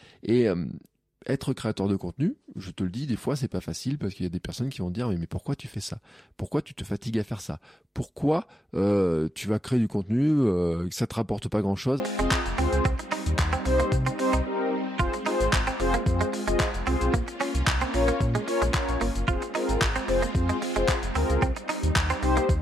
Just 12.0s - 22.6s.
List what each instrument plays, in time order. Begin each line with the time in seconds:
Already playing: string machine G#3 C4 F4
12.05 muted clean electric guitar stroke, open hi-hat, shaker
12.19 sub bass F1, clean electric guitar G#3, analog polysynth C4 F4 G#4 D#5, closed hi-hat, shaker
12.31 kick, clap, shaker
12.46 sub bass F1, closed hi-hat, shaker
12.58 sub bass D2, analog polysynth C4 F4 G#4 C5, clean electric guitar C4, open hi-hat, shaker
12.73 sub bass C#2, closed hi-hat, shaker
12.85 sub bass C2, string machine G3 C4 D#4, clean electric guitar C4, kick, shaker
12.99 muted clean electric guitar stroke, closed hi-hat, shaker
13.12 clean electric guitar D#4, clap, open hi-hat, shaker
13.26 sub bass D#2, closed hi-hat, shaker
13.39 sub bass D#2, kick, clap, shaker
13.53 clean electric guitar C4, closed hi-hat, shaker
13.65 sub bass C2, analog polysynth C4 D#4 G4 C5, muted clean electric guitar stroke, open hi-hat, shaker
13.80 clean electric guitar A#3, closed hi-hat, shaker
13.92 sub bass C3, kick, shaker
14.06 clean electric guitar C4, closed hi-hat, shaker
14.19 analog polysynth C4 D#4 G4 C5, muted clean electric guitar stroke, open hi-hat, shaker
14.33 sub bass C2, clean electric guitar D#4, closed hi-hat, shaker
14.45 analog polysynth C4 D#4 G4 A#4
14.99 sub bass F1, string machine G#3 F4, analog polysynth C4 F4 G#4 C5, clean electric guitar F4, kick, shaker
15.13 muted clean electric guitar stroke, closed hi-hat, shaker
15.26 analog polysynth C4 F4 G#4 C5, clean electric guitar D#4, clap, open hi-hat, shaker
15.40 sub bass G#1, closed hi-hat, shaker
15.53 sub bass G#1, kick, clap, shaker
15.67 clean electric guitar C4, closed hi-hat, shaker
15.79 sub bass F1, analog polysynth C4 F4 G#4 C5, muted clean electric guitar stroke, open hi-hat, shaker
15.94 clean electric guitar A#3, closed hi-hat, shaker
16.06 sub bass F2, analog polysynth C4 F4 G#4 C5, kick, shaker
16.21 clean electric guitar G#3, closed hi-hat, shaker
16.33 muted clean electric guitar stroke, open hi-hat, shaker
16.47 sub bass F1, clean electric guitar G#3, analog polysynth C4 F4 G#4 D#5, closed hi-hat, shaker
16.60 kick, clap, shaker
16.74 sub bass F1, closed hi-hat, shaker
16.87 sub bass C2, analog polysynth C4 F4 G#4 C5, clean electric guitar C4, open hi-hat, shaker
17.01 sub bass B1, closed hi-hat, shaker
17.14 sub bass A#1, clean electric guitar A#3, string machine A#3 C#4, kick, shaker
17.28 muted clean electric guitar stroke, closed hi-hat, shaker
17.41 clean electric guitar C#4, clap, open hi-hat, shaker
17.55 sub bass C2, closed hi-hat, shaker
17.67 sub bass C2, kick, clap, shaker
17.81 clean electric guitar C4, closed hi-hat, shaker
17.94 sub bass A#1, analog polysynth C#4 F4 A#4 C#5, muted clean electric guitar stroke, open hi-hat, shaker
18.08 clean electric guitar A#3, closed hi-hat, shaker
18.21 sub bass A#2, kick, shaker
18.35 clean electric guitar G#3, closed hi-hat, shaker
18.47 analog polysynth C#4 F4 A#4 C#5, muted clean electric guitar stroke, open hi-hat, shaker
18.62 sub bass A#1, clean electric guitar G#3, closed hi-hat, shaker
18.74 analog polysynth C#4 F4 A#4 C#5, kick, clap, shaker
18.89 sub bass A#1, closed hi-hat, shaker
19.01 sub bass G1, clean electric guitar A#3, open hi-hat, shaker
19.15 sub bass F#1, closed hi-hat, shaker
19.28 sub bass F1, string machine G#3 C4 F4, analog polysynth C4 F4 G#4 C5, clean electric guitar F4, kick, shaker
19.42 muted clean electric guitar stroke, closed hi-hat, shaker
19.54 analog polysynth C4 F4 G#4 A#4, clean electric guitar D#4, clap, open hi-hat, shaker
19.69 sub bass G#1, closed hi-hat, shaker
19.81 sub bass G#1, kick, clap, shaker
19.96 clean electric guitar C4, closed hi-hat, shaker
20.08 sub bass F1, analog polysynth C4 F4 G#4 C5, muted clean electric guitar stroke, open hi-hat, shaker
20.22 clean electric guitar A#3, closed hi-hat, shaker
20.35 sub bass F2, analog polysynth C4 F4 G#4 C5, kick, shaker
20.49 clean electric guitar G#3, closed hi-hat, shaker
20.62 muted clean electric guitar stroke, open hi-hat, shaker
20.76 sub bass F1, clean electric guitar G#3, analog polysynth C4 F4 G#4 C5, closed hi-hat, shaker
20.88 kick, clap, shaker
21.03 sub bass F1, closed hi-hat, shaker
21.15 sub bass D2, analog polysynth C4 F4 G#4 A#4, clean electric guitar C4, open hi-hat, shaker
21.30 sub bass C#2, closed hi-hat, shaker
21.42 sub bass C2, string machine G3 D#4, clean electric guitar C4, kick, shaker
21.56 muted clean electric guitar stroke, closed hi-hat, shaker
21.69 clean electric guitar D#4, clap, open hi-hat, shaker
21.83 sub bass D#2, closed hi-hat, shaker
21.96 sub bass D#2, kick, clap, shaker
22.10 clean electric guitar C4, closed hi-hat, shaker
22.22 sub bass C2, analog polysynth C4 D#4 G4 C5, muted clean electric guitar stroke, open hi-hat, shaker
22.37 clean electric guitar A#3, closed hi-hat, shaker
22.49 sub bass D#2, string machine D#3 D#4 F4 G4 A#4, kick, shaker